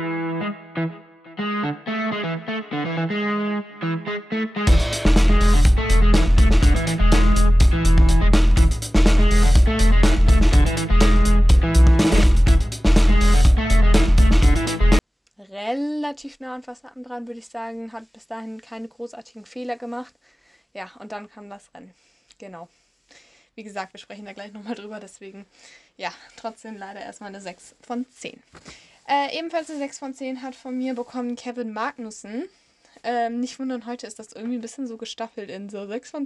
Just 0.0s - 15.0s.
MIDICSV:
0, 0, Header, 1, 4, 480
1, 0, Start_track
1, 0, Tempo, 487805
1, 759, Time_signature, 4, 2, 24, 8
1, 14749, End_track
2, 0, Start_track
2, 0, Title_t, "Overdriven electric guitar"
2, 0, Program_c, 0, 29
2, 0, Note_on_c, 0, 52, 70
2, 394, Note_off_c, 0, 52, 0
2, 405, Note_on_c, 0, 56, 97
2, 454, Note_off_c, 0, 56, 0
2, 756, Note_on_c, 0, 52, 75
2, 812, Note_off_c, 0, 52, 0
2, 1364, Note_on_c, 0, 56, 76
2, 1593, Note_off_c, 0, 56, 0
2, 1604, Note_on_c, 0, 50, 76
2, 1653, Note_off_c, 0, 50, 0
2, 1842, Note_on_c, 0, 57, 96
2, 2071, Note_off_c, 0, 57, 0
2, 2083, Note_on_c, 0, 56, 71
2, 2165, Note_off_c, 0, 56, 0
2, 2197, Note_on_c, 0, 52, 80
2, 2289, Note_off_c, 0, 52, 0
2, 2439, Note_on_c, 0, 57, 69
2, 2530, Note_off_c, 0, 57, 0
2, 2681, Note_on_c, 0, 50, 77
2, 2794, Note_off_c, 0, 50, 0
2, 2809, Note_on_c, 0, 52, 74
2, 2909, Note_off_c, 0, 52, 0
2, 2924, Note_on_c, 0, 52, 74
2, 2976, Note_off_c, 0, 52, 0
2, 3053, Note_on_c, 0, 56, 73
2, 3517, Note_off_c, 0, 56, 0
2, 3767, Note_on_c, 0, 52, 73
2, 3868, Note_off_c, 0, 52, 0
2, 4010, Note_on_c, 0, 56, 72
2, 4088, Note_off_c, 0, 56, 0
2, 4250, Note_on_c, 0, 57, 72
2, 4349, Note_off_c, 0, 57, 0
2, 4488, Note_on_c, 0, 56, 74
2, 4588, Note_off_c, 0, 56, 0
2, 4602, Note_on_c, 0, 52, 79
2, 4655, Note_off_c, 0, 52, 0
2, 5208, Note_on_c, 0, 56, 79
2, 5434, Note_off_c, 0, 56, 0
2, 5447, Note_on_c, 0, 50, 80
2, 5495, Note_off_c, 0, 50, 0
2, 5685, Note_on_c, 0, 57, 99
2, 5913, Note_off_c, 0, 57, 0
2, 5926, Note_on_c, 0, 56, 75
2, 6007, Note_off_c, 0, 56, 0
2, 6037, Note_on_c, 0, 52, 82
2, 6129, Note_off_c, 0, 52, 0
2, 6275, Note_on_c, 0, 57, 72
2, 6368, Note_off_c, 0, 57, 0
2, 6515, Note_on_c, 0, 50, 83
2, 6632, Note_off_c, 0, 50, 0
2, 6643, Note_on_c, 0, 52, 81
2, 6746, Note_off_c, 0, 52, 0
2, 6758, Note_on_c, 0, 52, 81
2, 6813, Note_off_c, 0, 52, 0
2, 6883, Note_on_c, 0, 56, 77
2, 7352, Note_off_c, 0, 56, 0
2, 7605, Note_on_c, 0, 52, 76
2, 8073, Note_off_c, 0, 52, 0
2, 8082, Note_on_c, 0, 56, 103
2, 8132, Note_off_c, 0, 56, 0
2, 8436, Note_on_c, 0, 52, 80
2, 8492, Note_off_c, 0, 52, 0
2, 9043, Note_on_c, 0, 56, 82
2, 9272, Note_off_c, 0, 56, 0
2, 9282, Note_on_c, 0, 50, 79
2, 9332, Note_off_c, 0, 50, 0
2, 9519, Note_on_c, 0, 57, 103
2, 9750, Note_off_c, 0, 57, 0
2, 9763, Note_on_c, 0, 56, 76
2, 9845, Note_off_c, 0, 56, 0
2, 9874, Note_on_c, 0, 52, 80
2, 9968, Note_off_c, 0, 52, 0
2, 10114, Note_on_c, 0, 57, 75
2, 10208, Note_off_c, 0, 57, 0
2, 10355, Note_on_c, 0, 50, 81
2, 10472, Note_off_c, 0, 50, 0
2, 10485, Note_on_c, 0, 52, 81
2, 10584, Note_off_c, 0, 52, 0
2, 10596, Note_on_c, 0, 52, 79
2, 10652, Note_off_c, 0, 52, 0
2, 10723, Note_on_c, 0, 56, 79
2, 11192, Note_off_c, 0, 56, 0
2, 11445, Note_on_c, 0, 52, 72
2, 11913, Note_off_c, 0, 52, 0
2, 11925, Note_on_c, 0, 56, 105
2, 11974, Note_off_c, 0, 56, 0
2, 12279, Note_on_c, 0, 52, 79
2, 12334, Note_off_c, 0, 52, 0
2, 12881, Note_on_c, 0, 56, 82
2, 13111, Note_off_c, 0, 56, 0
2, 13123, Note_on_c, 0, 50, 76
2, 13173, Note_off_c, 0, 50, 0
2, 13363, Note_on_c, 0, 57, 99
2, 13592, Note_off_c, 0, 57, 0
2, 13605, Note_on_c, 0, 56, 75
2, 13686, Note_off_c, 0, 56, 0
2, 13715, Note_on_c, 0, 52, 80
2, 13808, Note_off_c, 0, 52, 0
2, 13954, Note_on_c, 0, 57, 72
2, 14048, Note_off_c, 0, 57, 0
2, 14195, Note_on_c, 0, 50, 82
2, 14312, Note_off_c, 0, 50, 0
2, 14325, Note_on_c, 0, 52, 80
2, 14427, Note_off_c, 0, 52, 0
2, 14437, Note_on_c, 0, 52, 80
2, 14493, Note_off_c, 0, 52, 0
2, 14566, Note_on_c, 0, 56, 80
2, 14749, Note_off_c, 0, 56, 0
2, 14749, End_track
3, 0, Start_track
3, 0, Title_t, "Sub bass"
3, 0, Program_c, 1, 38
3, 4599, Note_on_c, 1, 28, 101
3, 4693, Note_off_c, 1, 28, 0
3, 4967, Note_on_c, 1, 28, 103
3, 5272, Note_off_c, 1, 28, 0
3, 5318, Note_on_c, 1, 28, 79
3, 5633, Note_off_c, 1, 28, 0
3, 5798, Note_on_c, 1, 28, 98
3, 6113, Note_off_c, 1, 28, 0
3, 6164, Note_on_c, 1, 28, 95
3, 6471, Note_off_c, 1, 28, 0
3, 6520, Note_on_c, 1, 28, 100
3, 6614, Note_off_c, 1, 28, 0
3, 6887, Note_on_c, 1, 28, 101
3, 7192, Note_off_c, 1, 28, 0
3, 7240, Note_on_c, 1, 28, 83
3, 7554, Note_off_c, 1, 28, 0
3, 7718, Note_on_c, 1, 28, 96
3, 8033, Note_off_c, 1, 28, 0
3, 8086, Note_on_c, 1, 28, 92
3, 8392, Note_off_c, 1, 28, 0
3, 8433, Note_on_c, 1, 28, 100
3, 8530, Note_off_c, 1, 28, 0
3, 8804, Note_on_c, 1, 28, 101
3, 9111, Note_off_c, 1, 28, 0
3, 9158, Note_on_c, 1, 28, 80
3, 9473, Note_off_c, 1, 28, 0
3, 9639, Note_on_c, 1, 28, 102
3, 9953, Note_off_c, 1, 28, 0
3, 10007, Note_on_c, 1, 28, 92
3, 10313, Note_off_c, 1, 28, 0
3, 10367, Note_on_c, 1, 28, 98
3, 10457, Note_off_c, 1, 28, 0
3, 10727, Note_on_c, 1, 28, 104
3, 11032, Note_off_c, 1, 28, 0
3, 11081, Note_on_c, 1, 28, 80
3, 11394, Note_off_c, 1, 28, 0
3, 11560, Note_on_c, 1, 35, 90
3, 11654, Note_off_c, 1, 35, 0
3, 11926, Note_on_c, 1, 28, 93
3, 12232, Note_off_c, 1, 28, 0
3, 12270, Note_on_c, 1, 28, 101
3, 12369, Note_off_c, 1, 28, 0
3, 12647, Note_on_c, 1, 28, 102
3, 12952, Note_off_c, 1, 28, 0
3, 12997, Note_on_c, 1, 28, 82
3, 13312, Note_off_c, 1, 28, 0
3, 13478, Note_on_c, 1, 28, 98
3, 13793, Note_off_c, 1, 28, 0
3, 13848, Note_on_c, 1, 28, 92
3, 14153, Note_off_c, 1, 28, 0
3, 14195, Note_on_c, 1, 28, 97
3, 14291, Note_off_c, 1, 28, 0
3, 14567, Note_on_c, 1, 28, 99
3, 14749, Note_off_c, 1, 28, 0
3, 14749, End_track
4, 0, Start_track
4, 0, Title_t, "Drums"
4, 4596, Note_on_c, 9, 42, 91
4, 4598, Note_on_c, 9, 36, 117
4, 4600, Note_on_c, 9, 49, 94
4, 4695, Note_off_c, 9, 42, 0
4, 4696, Note_off_c, 9, 36, 0
4, 4699, Note_off_c, 9, 49, 0
4, 4720, Note_on_c, 9, 42, 44
4, 4818, Note_off_c, 9, 42, 0
4, 4848, Note_on_c, 9, 42, 72
4, 4946, Note_off_c, 9, 42, 0
4, 4970, Note_on_c, 9, 38, 65
4, 5069, Note_off_c, 9, 38, 0
4, 5078, Note_on_c, 9, 38, 111
4, 5083, Note_on_c, 9, 42, 83
4, 5176, Note_off_c, 9, 38, 0
4, 5182, Note_off_c, 9, 42, 0
4, 5321, Note_on_c, 9, 46, 78
4, 5419, Note_off_c, 9, 46, 0
4, 5559, Note_on_c, 9, 42, 87
4, 5561, Note_on_c, 9, 36, 103
4, 5657, Note_off_c, 9, 42, 0
4, 5660, Note_off_c, 9, 36, 0
4, 5802, Note_on_c, 9, 42, 73
4, 5900, Note_off_c, 9, 42, 0
4, 6040, Note_on_c, 9, 38, 109
4, 6042, Note_on_c, 9, 42, 83
4, 6139, Note_off_c, 9, 38, 0
4, 6140, Note_off_c, 9, 42, 0
4, 6279, Note_on_c, 9, 36, 103
4, 6279, Note_on_c, 9, 42, 74
4, 6378, Note_off_c, 9, 36, 0
4, 6378, Note_off_c, 9, 42, 0
4, 6402, Note_on_c, 9, 38, 43
4, 6500, Note_off_c, 9, 38, 0
4, 6520, Note_on_c, 9, 36, 118
4, 6524, Note_on_c, 9, 42, 86
4, 6619, Note_off_c, 9, 36, 0
4, 6623, Note_off_c, 9, 42, 0
4, 6653, Note_on_c, 9, 42, 42
4, 6751, Note_off_c, 9, 42, 0
4, 6761, Note_on_c, 9, 42, 74
4, 6859, Note_off_c, 9, 42, 0
4, 7004, Note_on_c, 9, 42, 92
4, 7009, Note_on_c, 9, 38, 119
4, 7102, Note_off_c, 9, 42, 0
4, 7108, Note_off_c, 9, 38, 0
4, 7245, Note_on_c, 9, 42, 70
4, 7344, Note_off_c, 9, 42, 0
4, 7479, Note_on_c, 9, 42, 90
4, 7486, Note_on_c, 9, 36, 114
4, 7578, Note_off_c, 9, 42, 0
4, 7584, Note_off_c, 9, 36, 0
4, 7724, Note_on_c, 9, 42, 65
4, 7822, Note_off_c, 9, 42, 0
4, 7850, Note_on_c, 9, 36, 99
4, 7948, Note_off_c, 9, 36, 0
4, 7957, Note_on_c, 9, 42, 89
4, 8056, Note_off_c, 9, 42, 0
4, 8201, Note_on_c, 9, 38, 107
4, 8201, Note_on_c, 9, 42, 66
4, 8299, Note_off_c, 9, 38, 0
4, 8299, Note_off_c, 9, 42, 0
4, 8433, Note_on_c, 9, 36, 115
4, 8434, Note_on_c, 9, 42, 97
4, 8531, Note_off_c, 9, 36, 0
4, 8532, Note_off_c, 9, 42, 0
4, 8572, Note_on_c, 9, 42, 46
4, 8670, Note_off_c, 9, 42, 0
4, 8679, Note_on_c, 9, 42, 65
4, 8778, Note_off_c, 9, 42, 0
4, 8802, Note_on_c, 9, 38, 60
4, 8900, Note_off_c, 9, 38, 0
4, 8913, Note_on_c, 9, 38, 125
4, 8921, Note_on_c, 9, 42, 84
4, 9012, Note_off_c, 9, 38, 0
4, 9020, Note_off_c, 9, 42, 0
4, 9159, Note_on_c, 9, 46, 82
4, 9258, Note_off_c, 9, 46, 0
4, 9401, Note_on_c, 9, 42, 90
4, 9403, Note_on_c, 9, 36, 118
4, 9499, Note_off_c, 9, 42, 0
4, 9501, Note_off_c, 9, 36, 0
4, 9634, Note_on_c, 9, 42, 77
4, 9733, Note_off_c, 9, 42, 0
4, 9873, Note_on_c, 9, 38, 125
4, 9876, Note_on_c, 9, 42, 92
4, 9971, Note_off_c, 9, 38, 0
4, 9974, Note_off_c, 9, 42, 0
4, 10121, Note_on_c, 9, 36, 104
4, 10127, Note_on_c, 9, 42, 77
4, 10219, Note_off_c, 9, 36, 0
4, 10225, Note_off_c, 9, 42, 0
4, 10245, Note_on_c, 9, 38, 43
4, 10343, Note_off_c, 9, 38, 0
4, 10361, Note_on_c, 9, 42, 83
4, 10366, Note_on_c, 9, 36, 117
4, 10460, Note_off_c, 9, 42, 0
4, 10465, Note_off_c, 9, 36, 0
4, 10493, Note_on_c, 9, 42, 43
4, 10591, Note_off_c, 9, 42, 0
4, 10598, Note_on_c, 9, 42, 66
4, 10696, Note_off_c, 9, 42, 0
4, 10829, Note_on_c, 9, 42, 81
4, 10834, Note_on_c, 9, 38, 111
4, 10927, Note_off_c, 9, 42, 0
4, 10933, Note_off_c, 9, 38, 0
4, 11073, Note_on_c, 9, 42, 65
4, 11171, Note_off_c, 9, 42, 0
4, 11308, Note_on_c, 9, 42, 85
4, 11315, Note_on_c, 9, 36, 106
4, 11406, Note_off_c, 9, 42, 0
4, 11414, Note_off_c, 9, 36, 0
4, 11557, Note_on_c, 9, 42, 70
4, 11656, Note_off_c, 9, 42, 0
4, 11678, Note_on_c, 9, 36, 93
4, 11776, Note_off_c, 9, 36, 0
4, 11799, Note_on_c, 9, 42, 65
4, 11801, Note_on_c, 9, 38, 95
4, 11852, Note_off_c, 9, 38, 0
4, 11852, Note_on_c, 9, 38, 97
4, 11856, Note_off_c, 9, 42, 0
4, 11856, Note_on_c, 9, 42, 68
4, 11925, Note_off_c, 9, 42, 0
4, 11925, Note_on_c, 9, 42, 68
4, 11930, Note_off_c, 9, 38, 0
4, 11930, Note_on_c, 9, 38, 99
4, 11978, Note_off_c, 9, 42, 0
4, 11978, Note_on_c, 9, 42, 66
4, 11986, Note_off_c, 9, 38, 0
4, 11986, Note_on_c, 9, 38, 90
4, 12034, Note_on_c, 9, 36, 103
4, 12037, Note_off_c, 9, 42, 0
4, 12037, Note_on_c, 9, 42, 79
4, 12085, Note_off_c, 9, 38, 0
4, 12132, Note_off_c, 9, 36, 0
4, 12135, Note_off_c, 9, 42, 0
4, 12167, Note_on_c, 9, 42, 38
4, 12265, Note_off_c, 9, 42, 0
4, 12270, Note_on_c, 9, 36, 116
4, 12280, Note_on_c, 9, 42, 87
4, 12369, Note_off_c, 9, 36, 0
4, 12379, Note_off_c, 9, 42, 0
4, 12403, Note_on_c, 9, 42, 41
4, 12501, Note_off_c, 9, 42, 0
4, 12515, Note_on_c, 9, 42, 63
4, 12613, Note_off_c, 9, 42, 0
4, 12640, Note_on_c, 9, 38, 56
4, 12739, Note_off_c, 9, 38, 0
4, 12754, Note_on_c, 9, 38, 115
4, 12755, Note_on_c, 9, 42, 90
4, 12852, Note_off_c, 9, 38, 0
4, 12854, Note_off_c, 9, 42, 0
4, 12998, Note_on_c, 9, 46, 89
4, 13096, Note_off_c, 9, 46, 0
4, 13234, Note_on_c, 9, 36, 110
4, 13234, Note_on_c, 9, 42, 92
4, 13332, Note_off_c, 9, 42, 0
4, 13333, Note_off_c, 9, 36, 0
4, 13480, Note_on_c, 9, 42, 75
4, 13579, Note_off_c, 9, 42, 0
4, 13718, Note_on_c, 9, 42, 86
4, 13721, Note_on_c, 9, 38, 117
4, 13816, Note_off_c, 9, 42, 0
4, 13819, Note_off_c, 9, 38, 0
4, 13951, Note_on_c, 9, 42, 69
4, 13955, Note_on_c, 9, 36, 100
4, 14050, Note_off_c, 9, 42, 0
4, 14053, Note_off_c, 9, 36, 0
4, 14080, Note_on_c, 9, 38, 43
4, 14178, Note_off_c, 9, 38, 0
4, 14194, Note_on_c, 9, 36, 101
4, 14198, Note_on_c, 9, 42, 83
4, 14292, Note_off_c, 9, 36, 0
4, 14297, Note_off_c, 9, 42, 0
4, 14324, Note_on_c, 9, 42, 43
4, 14422, Note_off_c, 9, 42, 0
4, 14438, Note_on_c, 9, 42, 73
4, 14536, Note_off_c, 9, 42, 0
4, 14681, Note_on_c, 9, 38, 113
4, 14683, Note_on_c, 9, 42, 83
4, 14749, Note_off_c, 9, 38, 0
4, 14749, Note_off_c, 9, 42, 0
4, 14749, End_track
0, 0, End_of_file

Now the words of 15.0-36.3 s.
relativ nah an Verstappen dran, würde ich sagen. Hat bis dahin keine großartigen Fehler gemacht. Ja, und dann kam das Rennen. Genau. Wie gesagt, wir sprechen da gleich nochmal drüber, deswegen ja, trotzdem leider erstmal eine 6 von 10. Äh, ebenfalls eine 6 von 10 hat von mir bekommen Kevin Magnussen. Ähm, nicht wundern, heute ist das irgendwie ein bisschen so gestaffelt in so 6 von